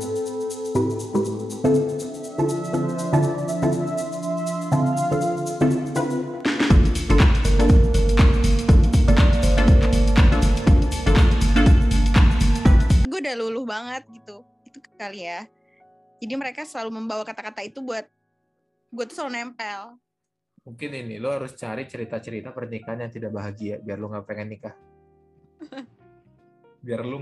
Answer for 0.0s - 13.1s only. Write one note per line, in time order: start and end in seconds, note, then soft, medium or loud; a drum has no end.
0.00 2.43 C4 medium
0.00 2.97 A4 medium
0.00 2.98 G5 medium
0.00 1.50 B5 medium
0.00 shaker medium
0.16 shaker soft
0.26 shaker medium
0.40 shaker soft
0.50 shaker medium
0.65 shaker soft
0.75 0.95 A2 medium
0.75 0.95 C4 medium
0.75 0.95 E4 medium
0.75 0.95 G4 medium
0.75 0.96 B4 medium
0.75 shaker medium
0.90 shaker soft
1.00 shaker medium
1.14 1.48 A2 medium
1.14 1.48 C4 medium
1.14 1.48 E4 medium
1.14 1.49 G4 medium
1.14 1.49 B4 medium
1.14 shaker soft
1.25 shaker medium
1.39 shaker soft
1.50 6.21 D4 medium
1.50 shaker medium
1.64 1.82 D3 medium
1.64 1.82 C4 medium
1.64 1.82 E4 medium
1.64 1.82 F4 medium
1.64 1.82 A4 loud
1.64 shaker soft
1.73 4.18 E5 medium
1.73 shaker soft
1.89 6.21 F3 medium
1.89 shaker soft
1.99 shaker medium
2.14 shaker soft
2.24 shaker soft
2.38 2.48 D3 medium
2.38 2.48 C4 medium
2.38 2.48 E4 medium
2.38 2.48 F4 medium
2.38 2.49 A4 medium
2.38 shaker soft
2.49 shaker medium
2.64 shaker soft
2.73 3.09 D3 medium
2.73 3.10 C4 medium
2.73 3.10 E4 medium
2.73 3.10 F4 medium
2.73 3.10 A4 medium
2.73 3.15 C5 medium
2.73 shaker soft
2.89 shaker soft
2.99 shaker medium
3.13 3.59 D3 medium
3.13 3.59 C4 medium
3.13 3.59 E4 medium
3.13 3.59 F4 medium
3.13 3.59 A4 loud
3.13 3.50 D5 medium
3.13 shaker soft
3.23 shaker soft
3.38 shaker soft
3.43 6.21 C6 medium
3.48 3.72 E5 loud
3.48 shaker medium
3.62 3.72 D3 medium
3.62 3.72 C4 medium
3.62 3.72 E4 medium
3.62 3.72 F4 medium
3.62 3.73 A4 medium
3.62 shaker soft
3.72 4.19 E5 loud
3.72 shaker medium
3.87 shaker soft
3.98 shaker medium
4.03 6.21 F4 medium
4.12 shaker soft
4.23 4.69 E5 loud
4.23 shaker soft
4.37 shaker soft
4.47 shaker medium
4.61 shaker soft
4.72 4.92 D3 medium
4.72 4.92 C4 medium
4.72 4.92 E4 medium
4.72 4.92 F4 medium
4.72 4.92 A4 medium
4.72 6.17 F5 loud
4.72 shaker soft
4.86 shaker soft
4.97 shaker medium
5.11 5.57 D3 medium
5.11 5.57 C4 medium
5.11 5.58 D4 medium
5.11 5.58 F4 medium
5.11 5.58 A4 medium
5.11 shaker soft
5.21 shaker soft
5.37 shaker soft
5.46 shaker medium
5.60 5.79 D3 medium
5.60 5.79 C4 medium
5.60 5.79 E4 medium
5.60 5.79 F4 medium
5.60 5.79 A4 loud
5.60 shaker soft
5.71 shaker soft
5.86 shaker soft
5.96 6.21 D3 medium
5.96 6.21 C4 medium
5.96 6.21 E4 medium
5.96 6.21 F4 medium
5.96 6.21 B4 loud
5.96 shaker medium
6.10 shaker soft
6.45 snare medium
6.60 snare medium
6.70 6.82 G1 loud
6.70 7.06 A#3 medium
6.70 7.06 D4 medium
6.70 7.06 F4 medium
6.70 7.07 A4 medium
6.70 kick loud
6.70 closed hi-hat medium
6.70 shaker soft
6.85 closed hi-hat soft
6.85 shaker soft
6.92 12.65 A#3 medium
6.92 open hi-hat loud
6.92 shaker loud
7.09 7.18 G1 loud
7.09 7.56 A#3 medium
7.09 7.56 D4 medium
7.09 7.56 F4 medium
7.09 7.56 A4 loud
7.09 closed hi-hat medium
7.09 shaker soft
7.20 kick loud
7.20 clap loud
7.20 closed hi-hat medium
7.20 shaker medium
7.35 closed hi-hat soft
7.35 shaker soft
7.45 7.91 G1 medium
7.45 7.57 A#4 medium
7.45 open hi-hat loud
7.45 shaker loud
7.59 7.69 A#3 medium
7.59 7.69 D4 medium
7.59 7.69 F4 medium
7.59 7.69 A4 loud
7.59 7.66 A#4 medium
7.59 closed hi-hat medium
7.59 shaker soft
7.69 7.79 A#4 medium
7.69 kick loud
7.69 closed hi-hat medium
7.69 shaker medium
7.84 shaker soft
7.94 8.41 G1 medium
7.94 8.10 A#4 medium
7.94 open hi-hat loud
7.94 shaker medium
8.09 closed hi-hat medium
8.09 shaker soft
8.19 kick loud
8.19 clap loud
8.19 closed hi-hat medium
8.19 shaker medium
8.33 shaker soft
8.44 8.56 G1 medium
8.44 open hi-hat loud
8.44 shaker medium
8.59 13.05 A5 medium
8.59 closed hi-hat medium
8.59 shaker soft
8.68 8.81 G1 loud
8.68 8.88 A#3 medium
8.68 8.89 D4 medium
8.68 8.89 F4 medium
8.68 8.89 A4 medium
8.68 kick loud
8.68 closed hi-hat medium
8.68 shaker medium
8.83 closed hi-hat soft
8.83 shaker soft
8.93 kick medium
8.93 open hi-hat loud
8.93 shaker loud
9.08 9.16 G1 loud
9.08 9.54 A#3 medium
9.08 9.54 D4 medium
9.08 9.54 F4 medium
9.08 9.55 A4 medium
9.08 9.20 D5 medium
9.08 closed hi-hat medium
9.08 shaker soft
9.18 kick loud
9.18 clap loud
9.18 closed hi-hat medium
9.18 shaker medium
9.33 closed hi-hat soft
9.33 shaker soft
9.43 9.89 G1 medium
9.43 9.55 C5 medium
9.43 open hi-hat loud
9.43 shaker medium
9.57 9.75 A#3 loud
9.57 9.75 D4 medium
9.57 9.76 F4 medium
9.57 9.76 A4 loud
9.57 10.26 A#4 medium
9.57 closed hi-hat medium
9.57 shaker soft
9.68 kick loud
9.68 closed hi-hat medium
9.68 shaker medium
9.83 clap soft
9.83 closed hi-hat soft
9.83 shaker soft
9.93 10.39 G1 medium
9.93 open hi-hat loud
9.93 shaker loud
10.07 closed hi-hat medium
10.07 shaker soft
10.17 kick loud
10.17 clap loud
10.17 closed hi-hat medium
10.17 shaker medium
10.32 10.42 A#3 medium
10.32 10.42 D4 medium
10.32 10.42 F4 medium
10.32 10.42 A4 medium
10.32 closed hi-hat soft
10.32 shaker soft
10.42 10.54 G1 medium
10.42 open hi-hat loud
10.42 shaker medium
10.56 closed hi-hat medium
10.56 shaker soft
10.67 10.79 G1 loud
10.67 11.03 A#3 medium
10.67 11.03 D4 medium
10.67 11.03 F4 medium
10.67 11.03 A4 medium
10.67 kick loud
10.67 closed hi-hat medium
10.67 shaker medium
10.82 closed hi-hat soft
10.82 shaker soft
10.92 open hi-hat loud
10.92 shaker loud
11.06 11.15 G1 loud
11.06 11.52 A#3 medium
11.06 11.53 D4 medium
11.06 11.53 F4 medium
11.06 11.53 A4 medium
11.06 closed hi-hat medium
11.06 shaker soft
11.17 kick loud
11.17 clap loud
11.17 closed hi-hat medium
11.17 shaker medium
11.31 closed hi-hat soft
11.31 shaker soft
11.41 11.88 G1 medium
11.41 open hi-hat loud
11.41 shaker loud
11.56 11.65 A#3 medium
11.56 11.66 D4 medium
11.56 11.66 F4 medium
11.56 11.66 A4 loud
11.56 closed hi-hat medium
11.56 shaker soft
11.66 kick loud
11.66 closed hi-hat medium
11.66 shaker medium
11.81 shaker soft
11.91 12.37 G1 medium
11.91 open hi-hat loud
11.91 shaker medium
12.06 closed hi-hat soft
12.06 shaker soft
12.16 kick loud
12.16 clap loud
12.16 closed hi-hat medium
12.16 shaker medium
12.31 shaker soft
12.40 12.53 G1 medium
12.40 open hi-hat loud
12.40 shaker medium
12.55 closed hi-hat medium
12.55 shaker soft
12.65 12.77 A1 loud
12.65 12.85 C4 medium
12.65 12.85 E4 medium
12.65 12.86 G4 medium
12.65 13.05 G4 medium
12.65 12.86 B4 medium
12.65 kick loud
12.65 closed hi-hat medium
12.65 shaker medium
12.80 closed hi-hat soft
12.80 shaker soft
12.90 kick medium
12.90 open hi-hat loud
12.90 shaker medium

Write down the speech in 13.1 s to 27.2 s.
gue udah luluh banget gitu itu kali ya jadi mereka selalu membawa kata-kata itu buat gue tuh selalu nempel Mungkin ini lo harus cari cerita-cerita pernikahan yang tidak bahagia biar lo nggak pengen nikah. Biar lo